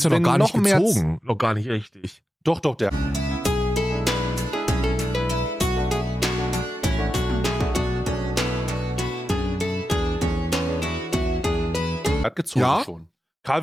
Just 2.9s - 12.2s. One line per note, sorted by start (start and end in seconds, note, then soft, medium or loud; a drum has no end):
2.90 3.34 C#2 medium
2.90 3.25 B2 medium
2.90 3.25 B3 medium
2.90 3.25 C#4 medium
2.90 3.06 D4 medium
2.90 3.19 E4 medium
3.15 3.37 E4 medium
3.15 closed hi-hat medium
3.29 3.45 C#3 medium
3.29 3.46 B3 medium
3.29 3.46 E4 medium
3.45 4.45 B1 medium
3.45 3.67 G#4 medium
3.45 3.74 G#4 loud
3.45 kick loud
3.45 closed hi-hat medium
3.45 shaker medium
3.76 3.98 E4 medium
3.76 4.05 A4 medium
3.76 closed hi-hat medium
3.90 4.47 G#3 medium
3.90 4.48 D4 medium
3.90 4.48 E4 medium
4.06 4.29 D4 medium
4.06 4.53 B4 loud
4.06 snare loud
4.06 closed hi-hat medium
4.37 4.60 D4 medium
4.37 closed hi-hat medium
4.37 shaker soft
4.52 5.09 G#3 medium
4.52 5.10 D4 medium
4.52 5.10 E4 medium
4.52 4.83 G#4 medium
4.68 5.43 B1 medium
4.68 4.90 C#4 medium
4.68 kick loud
4.68 snare soft
4.68 closed hi-hat medium
4.68 shaker soft
4.84 5.14 A4 loud
4.99 5.21 D4 medium
4.99 snare soft
4.99 closed hi-hat medium
4.99 shaker soft
5.15 5.61 G#3 medium
5.15 5.61 D4 medium
5.15 5.61 E4 medium
5.15 5.60 B4 medium
5.29 5.52 E4 medium
5.29 closed hi-hat medium
5.60 6.60 B1 medium
5.60 5.82 F#4 medium
5.60 5.91 F#4 loud
5.60 kick loud
5.60 closed hi-hat medium
5.60 shaker medium
5.76 6.32 A3 medium
5.76 6.33 D4 medium
5.76 6.33 F#4 medium
5.91 6.13 E4 medium
5.91 5.99 G#4 medium
5.91 closed hi-hat medium
5.91 shaker soft
6.22 6.44 D4 medium
6.22 7.10 F#4 medium
6.22 snare loud
6.22 closed hi-hat medium
6.37 6.94 A3 medium
6.37 6.94 D4 medium
6.37 6.95 F#4 medium
6.53 6.75 D4 medium
6.53 snare soft
6.53 closed hi-hat medium
6.53 shaker soft
6.83 7.09 A1 medium
6.83 7.06 C#4 medium
6.83 7.15 E4 medium
6.83 kick loud
6.83 closed hi-hat medium
6.83 shaker soft
6.98 7.55 A3 medium
6.98 7.55 D4 medium
6.98 7.56 F#4 medium
7.14 7.64 B1 medium
7.14 7.36 D4 medium
7.14 7.44 F#4 medium
7.14 kick medium
7.14 snare soft
7.14 closed hi-hat medium
7.14 shaker soft
7.30 high tom medium
7.44 7.67 E4 medium
7.44 7.74 G#4 medium
7.44 snare medium
7.44 closed hi-hat medium
7.59 7.74 A3 medium
7.59 7.75 D4 medium
7.59 7.76 F#4 medium
7.59 kick loud
7.75 8.01 B1 medium
7.75 8.04 B2 medium
7.75 8.04 A3 medium
7.75 7.97 D4 medium
7.75 8.04 D4 medium
7.75 8.39 F#4 medium
7.75 kick loud
7.75 closed hi-hat medium
8.06 9.06 B1 medium
8.06 8.35 B2 medium
8.06 8.35 A3 medium
8.06 8.28 C#4 medium
8.06 8.35 D4 medium
8.06 kick medium
8.06 closed hi-hat soft
8.37 8.65 B2 medium
8.37 8.66 A3 medium
8.37 9.01 B3 medium
8.37 8.59 B3 medium
8.37 8.66 E4 medium
8.37 snare loud
8.37 closed hi-hat medium
8.68 9.81 B2 medium
8.68 9.81 A3 medium
8.68 9.82 D4 medium
8.68 8.90 F#4 medium
8.68 snare soft
8.68 closed hi-hat medium
8.98 9.21 E4 medium
8.98 9.29 F#4 medium
8.98 snare soft
8.98 closed hi-hat medium
9.29 9.79 F#2 medium
9.29 9.52 D4 medium
9.29 9.60 G#4 medium
9.29 kick medium
9.29 closed hi-hat soft
9.60 9.82 E4 medium
9.60 9.89 A4 medium
9.60 closed hi-hat soft
9.90 10.16 E2 medium
9.90 10.62 E3 medium
9.90 10.13 D4 medium
9.90 10.62 D4 medium
9.90 10.48 G#4 loud
9.90 10.62 G#4 medium
9.90 kick medium
9.90 closed hi-hat medium
10.21 10.96 E2 medium
10.21 10.44 C#4 medium
10.21 kick medium
10.21 closed hi-hat soft
10.52 10.74 B3 medium
10.52 10.81 C#4 medium
10.52 snare medium
10.52 closed hi-hat medium
10.67 11.38 E3 medium
10.67 11.38 D4 medium
10.67 11.39 G#4 medium
10.82 11.11 E4 medium
10.82 11.05 F#4 medium
10.82 closed hi-hat soft
11.13 11.39 E2 medium
11.13 11.36 E4 medium
11.13 11.44 F#4 medium
11.13 kick loud
11.13 closed hi-hat medium
11.43 11.94 E2 medium
11.43 12.01 E3 medium
11.43 12.01 D4 medium
11.43 11.67 D4 medium
11.43 11.74 G#4 medium
11.43 12.02 G#4 medium
11.43 kick medium
11.43 closed hi-hat medium
11.75 11.98 E4 medium
11.75 12.04 B4 medium
11.75 closed hi-hat soft
12.05 12.24 D2 medium
12.05 12.24 D3 medium
12.05 12.24 A3 medium
12.05 12.24 C#4 medium
12.05 12.24 D4 medium
12.05 12.24 A4 loud
12.05 kick loud
12.05 closed hi-hat medium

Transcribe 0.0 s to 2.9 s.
ist ja noch gar nicht noch mehr gezogen. Noch gar nicht richtig. doch, doch, der